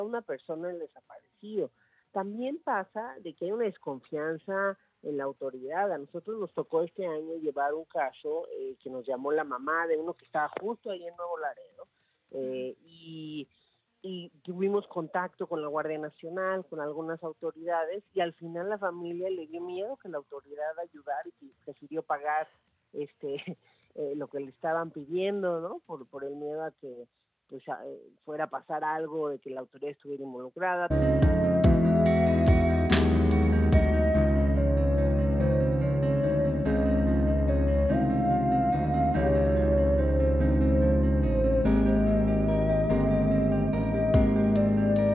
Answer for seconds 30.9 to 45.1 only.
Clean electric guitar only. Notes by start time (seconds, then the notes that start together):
Already playing: C#3 F3 C4 D#4
31.02 C4
31.22 D#4
31.44 C4
31.64 E3
31.85 G#3
32.06 F#4
32.26 D#4
32.48 F#4
32.69 D#4
32.90 E3
33.11 G#3
33.32 F#4
33.52 D#4
33.73 F#4
33.93 D#4
34.14 C#3 D#4
34.35 C4
34.56 F3
34.77 C4
34.98 D#4
35.19 C4
35.40 C#3 D#4
35.60 C4
35.81 F3
36.03 C4
36.23 D#4
36.45 C4
36.65 C#3 D#4
36.86 C4
37.07 F3
37.27 C4
37.48 D#4
37.68 C4
37.89 C#3 D#4
38.10 C4
38.31 F3
38.52 C4
38.72 D#4
38.94 C4
39.14 C#3 D#4
39.35 C4
39.56 F3
39.78 C4
39.98 D#4
40.20 C4
40.40 C#3 D#4
40.61 C4
40.82 F3
41.03 C4
41.23 D#4
41.44 C4
41.65 G#3 A#4
41.86 G4
42.07 C4
42.28 G4
42.48 A#4
42.69 G4
42.90 G#3 A#4
43.11 G4
43.31 C4
43.52 G4
43.73 A#4
43.94 G4
44.15 G#3 A#4
44.36 G4
44.56 C4
44.77 G4
44.98 A#4